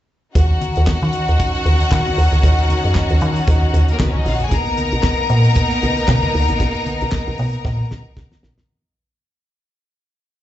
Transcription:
0.35 fm bass D#2, string section D#3 C#4 D#4 F#4 F#5, kick, closed hi-hat, muted conga, low conga
0.50 muted conga
0.61 closed hi-hat, high conga
0.76 fm bass D#2, closed hi-hat
0.87 fm bass D#3, kick, snare, clap, muted conga
1.01 fm bass D#3, closed hi-hat, muted conga
1.13 closed hi-hat
1.28 fm bass D#2, closed hi-hat
1.39 kick, closed hi-hat, muted conga
1.66 fm bass D#2, closed hi-hat, high conga
1.80 closed hi-hat
1.92 fm bass D#3, kick, snare, clap, high conga
2.06 closed hi-hat, muted conga, high conga, low conga
2.18 fm bass D#2, open hi-hat
2.32 fm bass D2, closed hi-hat, high conga, low conga
2.43 fm bass D#2, kick, closed hi-hat, low conga
2.58 closed hi-hat, muted conga
2.68 closed hi-hat, high conga
2.84 fm bass F#2, closed hi-hat
2.95 kick, snare, clap
3.10 fm bass D#2, closed hi-hat
3.21 fm bass D#3, closed hi-hat
3.36 closed hi-hat
3.47 fm bass D#2, kick, closed hi-hat, muted conga
3.61 muted conga
3.74 fm bass D#2, closed hi-hat, high conga
3.88 string section A#3 A#4, closed hi-hat
3.99 fm bass C#2, string section B3 B4, kick, snare, clap, muted conga, high conga
4.08 string section C#4 C#5
4.14 string section D#5, muted conga, high conga, low conga
4.18 string section D#4
4.26 fm bass A#1, string section F4 F5, snare, open hi-hat
4.35 string section F#4 F#5
4.40 string section G#4, closed hi-hat, high conga, low conga
4.44 string section G#5
4.51 fm bass B1, string section A#3 B3 D#4 A#4 A#5, kick, closed hi-hat, muted conga, low conga
4.66 closed hi-hat, muted conga
4.77 closed hi-hat, high conga
4.92 fm bass B1, closed hi-hat
5.03 kick, snare, clap, muted conga
5.17 closed hi-hat
5.29 fm bass A#2, closed hi-hat
5.44 closed hi-hat
5.55 kick, closed hi-hat
5.71 closed hi-hat
5.82 fm bass B1, closed hi-hat, high conga
5.97 closed hi-hat
6.08 fm bass B2, kick, snare, clap, high conga
6.23 closed hi-hat, muted conga, high conga, low conga
6.34 fm bass C#2, open hi-hat
6.48 fm bass A#1, closed hi-hat, high conga, low conga
6.60 fm bass B1, kick, closed hi-hat, muted conga, low conga
6.75 closed hi-hat
6.86 closed hi-hat, high conga
7.01 fm bass B1, closed hi-hat
7.12 kick, snare, clap, muted conga
7.27 fm bass B1, muted conga
7.38 fm bass B2, open hi-hat
7.53 closed hi-hat
7.65 fm bass A#2, kick, snare, muted conga
7.91 fm bass B1, snare, high conga
8.17 fm bass B1, kick, snare, muted conga, high conga
8.32 snare, high conga, low conga
8.43 fm bass A#1, snare
8.58 snare, high conga, low conga

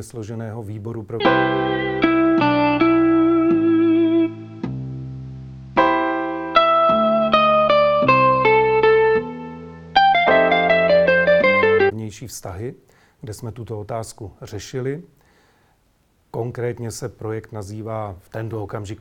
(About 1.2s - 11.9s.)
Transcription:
Already playing: electric slide guitar A4
1.25 upright bass C2, grand piano E4 G4 B4 C5, electric slide guitar G4
2.03 electric slide guitar E4
2.38 upright bass B1, electric slide guitar D4
2.81 electric slide guitar E4
3.50 upright bass A1
4.63 upright bass C2
5.76 upright bass E2, grand piano E4 G4 C5 B5
6.56 electric slide guitar E5
6.89 upright bass D2
7.33 electric slide guitar D#5
7.70 electric slide guitar D5
8.02 upright bass C2
8.08 electric slide guitar C5
8.45 electric slide guitar A4
8.83 electric slide guitar A4
9.15 upright bass E2
9.96 electric slide guitar G5
10.15 electric slide guitar F5
10.27 upright bass F2, grand piano D#4 G4 A4 C5
10.31 electric slide guitar E5
10.51 electric slide guitar F5
10.70 electric slide guitar E5
10.90 electric slide guitar D5
11.08 electric slide guitar C5
11.27 electric slide guitar D5
11.40 upright bass G2, electric slide guitar C5
11.63 electric slide guitar A4
11.80 electric slide guitar G4

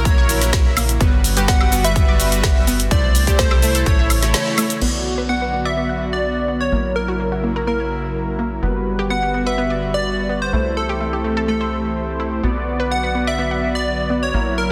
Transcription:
Already playing: analog synth bass A#1, analog synth pad C#3 F#3 A#3 E4
0.05 supersaw synth F#3 E4 A#4, synth pluck A#3, digital synth lead C#5, synth bell C#5, kick, closed hi-hat, shaker
0.18 synth pluck C#5
0.29 supersaw synth F#3 E4 A#4, open hi-hat, shaker
0.41 snare, closed hi-hat, shaker
0.53 kick, snare, closed hi-hat, shaker
0.65 supersaw synth F#3 E4 E5
0.77 synth pluck A#3, open hi-hat, high woodblock, shaker
0.89 closed hi-hat, shaker
1.01 analog synth bass G1, analog synth pad D3 G3 B3 F#4, supersaw synth G3 F#4 B4, synth pluck B3, kick, closed hi-hat, shaker
1.24 open hi-hat, shaker
1.37 supersaw synth G3 F#4 B4, synth pluck G4, closed hi-hat, shaker
1.48 synth pluck B3, digital synth lead F#5, synth bell F#5, kick, snare, closed hi-hat, shaker
1.61 synth pluck G4, high woodblock
1.72 supersaw synth G3 F#4 B4, synth pluck B3, open hi-hat, shaker
1.84 synth pluck B4, synth bell E5, digital synth lead E5, closed hi-hat, shaker
1.96 supersaw synth G3 F#4 B4, synth pluck B3, kick, closed hi-hat, shaker
2.08 synth pluck D5
2.20 supersaw synth G3 F#4 B4, open hi-hat, shaker
2.32 closed hi-hat, shaker
2.43 kick, snare, closed hi-hat, shaker
2.56 supersaw synth G3 F#4 E5
2.67 synth pluck B3, open hi-hat, shaker
2.80 closed hi-hat, shaker
2.91 analog synth bass C2, analog synth pad C3 A3 E4, supersaw synth A3 E4 C5, synth pluck A3, digital synth lead D5, synth bell D5, kick, closed hi-hat, shaker
3.15 open hi-hat, shaker
3.27 supersaw synth A3 E4 C5, synth pluck G4, kick, closed hi-hat, shaker
3.39 synth pluck A3, digital synth lead C5, synth bell C5, kick, snare, closed hi-hat, shaker
3.51 synth pluck G4, high woodblock
3.62 supersaw synth A3 E4 C5, synth pluck A3, open hi-hat, shaker
3.75 synth pluck A4, closed hi-hat, shaker
3.86 analog synth bass A1, analog synth pad C#3 E3, supersaw synth A3 E4 C#5, synth pluck A3, digital synth lead C#5, synth bell C#5, kick, closed hi-hat, shaker
3.99 synth pluck E5
4.10 open hi-hat, high woodblock, shaker
4.22 supersaw synth A3 E4 C#5, snare, closed hi-hat, shaker
4.34 snare, closed hi-hat, shaker
4.58 supersaw synth A3 E4 C#5, synth pluck A3, open hi-hat, high woodblock, shaker
4.70 closed hi-hat, shaker
4.82 analog synth bass B1, analog synth pad D3 F#3 B3 F#4, supersaw synth B3 F#4 D5, synth pluck B3, crash
5.18 synth pluck B4
5.29 synth pluck B3, digital synth lead F#5
5.42 synth pluck B4
5.53 synth pluck B3
5.65 synth pluck D5, digital synth lead E5
5.77 synth pluck B3
5.89 synth pluck F#5
6.13 digital synth lead D5
6.48 synth pluck B3
6.61 digital synth lead C#5
6.72 analog synth bass A#1, analog synth pad C#3 F#3 A#3 E4, supersaw synth F#3 E4 A#4, synth pluck A#3
6.96 digital synth lead A#4
7.08 synth pluck F#4
7.20 synth pluck A#3
7.32 synth pluck F#4
7.44 synth pluck A#3
7.56 synth pluck A#4
7.67 synth pluck A#3, digital synth lead A#4
7.80 synth pluck C#5
8.39 synth pluck A#3
8.62 analog synth bass G1, analog synth pad D3 G3 B3 F#4, supersaw synth G3 F#4 B4, synth pluck B3
8.99 synth pluck G4
9.10 synth pluck B3, digital synth lead F#5
9.23 synth pluck G4
9.34 synth pluck B3
9.46 synth pluck B4, digital synth lead E5
9.58 synth pluck B3
9.70 synth pluck D5
9.94 digital synth lead D5
10.29 synth pluck B3
10.42 digital synth lead C5
10.53 analog synth bass C2, analog synth pad E3 A3 C4 G4, supersaw synth A3 E4 C5, synth pluck A3
10.77 digital synth lead A4
10.89 synth pluck G4
11.01 synth pluck A3
11.13 synth pluck G4
11.24 synth pluck A3
11.37 synth pluck A4
11.48 synth pluck A3, digital synth lead A4
11.61 synth pluck C5
12.20 synth pluck E4
12.43 analog synth bass B1, analog synth pad D3 F#3 B3 F#4, synth pluck B3, supersaw synth B3 F#4 D5
12.80 synth pluck B4
12.91 synth pluck B3, digital synth lead F#5
13.04 synth pluck B4
13.15 synth pluck B3
13.27 synth pluck D5, digital synth lead E5
13.39 synth pluck B3
13.51 synth pluck F#5
13.75 digital synth lead D5
14.10 synth pluck B3
14.23 digital synth lead C#5
14.34 analog synth bass A#1, analog synth pad C#3 A#3 E4, supersaw synth F#3 E4 A#4, synth pluck A#3
14.58 digital synth lead A#4

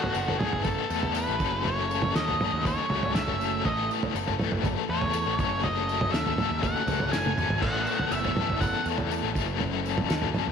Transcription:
Already playing: overdriven electric guitar A2 E3 A3 B3 A4, string machine B3 E4 A4 B4, lead electric guitar F#4
0.04 floor tom
0.14 picked electric bass F#1, overdriven electric guitar E3 A3 B3 A4, tambourine
0.28 floor tom
0.38 overdriven electric guitar A2 E3 A3 B3 A4, lead electric guitar G#4, floor tom, mid tom, tambourine
0.52 picked electric bass F#1, floor tom
0.64 overdriven electric guitar E3 A3 B3 A4, lead electric guitar A4, kick, floor tom, tambourine
0.90 picked electric bass E2, overdriven electric guitar A2 E3 A3 B3 A4, tambourine
1.03 floor tom
1.14 overdriven electric guitar E3 A3 B3 A4, lead electric guitar B4, tambourine
1.28 picked electric bass A1
1.40 picked electric bass F#1, overdriven electric guitar F#2 C#3 F#3 A3 C#4 A4, string machine A3 C#4 F#4 A4, kick, tambourine
1.64 overdriven electric guitar F#2 C#3 F#3 A3 C#4 A4, lead electric guitar C#5, floor tom, tambourine
1.91 overdriven electric guitar F#3 A3 C#4 A4, tambourine
2.02 floor tom, mid tom
2.15 picked electric bass D#2, overdriven electric guitar F#3 A3 C#4 A4, lead electric guitar D#5, snare, tambourine
2.28 floor tom
2.41 overdriven electric guitar F#2 C#3 F#3 A3 C#4 A4, floor tom, mid tom, tambourine
2.53 picked electric bass D#2
2.65 overdriven electric guitar F#3 A3 C#4 A4, lead electric guitar C#5, kick, floor tom, tambourine
2.90 picked electric bass C#2, overdriven electric guitar F#2 C#3 F#3 A3 C#4 A4, floor tom
3.03 floor tom
3.15 overdriven electric guitar F#3 A3 C#4 A4, lead electric guitar E5, snare, mid tom, tambourine
3.28 picked electric bass F#1, floor tom
3.40 overdriven electric guitar F#3 A3 C#4 A4, tambourine
3.64 picked electric bass A1, overdriven electric guitar A2 E3 A3 B3 A4, string machine B3 E4, lead electric guitar D#5, kick, floor tom, tambourine
3.89 overdriven electric guitar A3 B3 A4, tambourine
4.03 floor tom
4.15 picked electric bass F#1, overdriven electric guitar E3 A3 B3 A4, tambourine
4.28 floor tom
4.39 overdriven electric guitar A2 E3 A3 B3 A4, floor tom, mid tom, tambourine
4.52 picked electric bass F#1, floor tom
4.63 overdriven electric guitar E3 A3 B3 A4, kick, floor tom, tambourine
4.88 picked electric bass E2, overdriven electric guitar A2 E3 A3 B3 A4, lead electric guitar C#5
5.01 floor tom
5.12 overdriven electric guitar E3 A3 B3 A4, tambourine
5.26 picked electric bass A1
5.37 picked electric bass F#1, overdriven electric guitar F#2 C#3 F#3 A3 C#4 A4, string machine A3 C#4 F#4 A4, lead electric guitar C#5, kick, tambourine
5.63 overdriven electric guitar F#2 C#3 F#3 A3 C#4 A4, lead electric guitar D#5, floor tom, tambourine
5.86 overdriven electric guitar F#3 A3 C#4 A4, tambourine
6.01 floor tom, mid tom
6.12 picked electric bass D#2, overdriven electric guitar F#3 A3 C#4 A4, lead electric guitar E5, snare, tambourine
6.26 floor tom
6.37 overdriven electric guitar F#2 C#3 F#3 A3 C#4 A4, floor tom, mid tom, tambourine
6.50 picked electric bass D#2
6.61 overdriven electric guitar F#3 A3 C#4 A4, lead electric guitar F#5, kick, floor tom, tambourine
6.86 picked electric bass C#2, overdriven electric guitar F#2 C#3 F#3 A3 C#4 A4, floor tom, tambourine
7.00 floor tom
7.12 picked electric bass F#1, overdriven electric guitar F#3 A3 C#4 A4, lead electric guitar G#5, snare, tambourine
7.26 high tom
7.37 picked electric bass G#1, overdriven electric guitar F#3 A3 C#4 A4, mid tom, tambourine
7.50 floor tom
7.62 picked electric bass A1, overdriven electric guitar A2 E3 A3 B3 A4, string machine B3 E4, lead electric guitar F#5, kick, floor tom, crash, tambourine
7.85 overdriven electric guitar A3 B3 A4, tambourine
7.99 floor tom
8.11 picked electric bass F#1, overdriven electric guitar E3 A3 B3 A4, lead electric guitar E5, tambourine
8.25 floor tom
8.35 overdriven electric guitar A2 E3 A3 B3 A4, floor tom, mid tom, tambourine
8.49 picked electric bass F#1, floor tom
8.61 overdriven electric guitar E3 A3 B3 A4, lead electric guitar F#5, kick, floor tom, tambourine
8.85 picked electric bass E2, overdriven electric guitar A2 E3 A3 B3 A4, tambourine
8.98 floor tom
9.10 overdriven electric guitar E3 A3 B3 A4, tambourine
9.23 picked electric bass A1
9.34 picked electric bass F#1, overdriven electric guitar F#2 C#3 F#3 A3 C#4 A4, string machine C#4 F#4, kick, tambourine
9.58 overdriven electric guitar F#2 C#3 F#3 A3 C#4 A4, floor tom, tambourine
9.82 overdriven electric guitar F#3 A3 C#4 A4, tambourine
9.98 floor tom, mid tom
10.07 picked electric bass D#2, overdriven electric guitar F#3 A3 C#4 A4, snare, tambourine
10.22 floor tom
10.33 overdriven electric guitar F#2 C#3 F#3 A3 C#4 A4, floor tom, mid tom, tambourine
10.47 picked electric bass D#2

